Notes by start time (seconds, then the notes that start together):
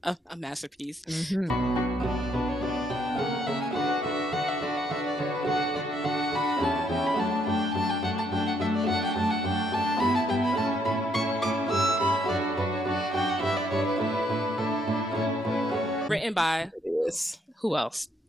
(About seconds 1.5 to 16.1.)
Already playing: B1 B2 B3 D4 F#4 B4 B5
1.75 D4 F#4
2.00 B2 B3 D4 F#4 D5
2.05 B2 F#4
2.32 B2 B3 D4 F#4 B4
2.48 C#5
2.61 B2 B3 D4 F#4 D5
2.90 B2 B3 D4 F#4 G5
3.15 C#3 A#3 C#4 A#4 F#5
3.19 C#3 A#3
3.47 C#3 A#3 C#4 A#4 E5
3.61 G#5
3.71 D4 F#4 B4 F#5
3.75 D3 D4 F#4 B4
4.04 D3 D4 F#4 B4 E5
4.32 D3 D4 F#4 B4 F#5
4.48 E5
4.61 D3 D4 F#4 B4 D5
4.77 F#5
4.90 D3 D4 F#4 B4 E5
5.07 D5
5.18 D3 D4 F#4 B4 C#5
5.34 B4
5.43 D4 F#4 A4 F#5
5.48 D3 D4 A4
5.75 D3 D4 F#4 A4 D5
5.92 E5
6.04 D3 D4 F#4 A4 F#5
6.32 D3 D4 F#4 A4 B5
6.57 E2 C#4 E4 G4
6.61 E2 C#4 E4 G4 A5
6.89 E2 C#4 E4 G4 G5
7.06 B5
7.14 F#2 A3 D4 F#4
7.18 F#2 A3 F#4 A5
7.46 F#2 A3 D4 F#4 G5
7.74 F#2 A3 D4 F#4 A5
7.90 G5
8.03 F#2 A3 D4 F#4 F#5
8.18 A5
8.31 F#2 A3 D4 F#4 G5
8.47 F#5
8.60 F#2 A3 D4 F#4 E5
8.76 D5
8.84 A3 D4 F#4
8.88 F#2 A3 D4 F#4 F#5
9.05 G5
9.16 F#2 A3 D4 F#4 A5
9.30 F#5
9.44 F#2 A3 D4 F#4 G5
9.72 F#2 A3 D4 F#4 A5
9.97 B3 E4 B5
10.01 G2 B3 E4
10.16 A5
10.29 G2 B3 E4 G5
10.44 B5
10.52 C#4 E4 A4
10.57 A2 C#4 E4 A4 A5
10.85 A2 C#4 E4 A4 B5
11.14 A2 C#4 E4 A4 C#6
11.42 A2 C#4 E4 A4 D6
11.67 C#4 E4 A4 E6
11.71 G2 C#4 E4 A4
12.00 G2 C#4 E4 A4 B5
12.24 D4 F#4 A4
12.29 F#2 D4 F#4 D5
12.56 F#2 D4 F#4 A4 B4
12.73 C#5
12.85 F#2 D4 F#4 A4 D5
13.14 F#2 D4 F#4 A4 G5
13.29 F#5
13.38 D4 E4 B4 E5
13.43 G2 D4 E4 B4
13.57 D5
13.70 G2 D4 E4 B4 C#5
13.87 B4
13.97 A2 D4 E4 A4
14.01 A2 D4 E4 B4
14.29 A2 D4 E4 A4
14.57 A2 D4 E4 A4
14.87 A2 D4 E4 A4
15.12 C#4 E4 A4 C#5
15.16 A2 C#4 E4 A4
15.44 A2 C#4 E4 A4 B4
15.70 C#4 F#4 A4
15.74 F#2 C#4 F#4 A4 C#5
16.01 D5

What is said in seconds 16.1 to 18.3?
Written by who else?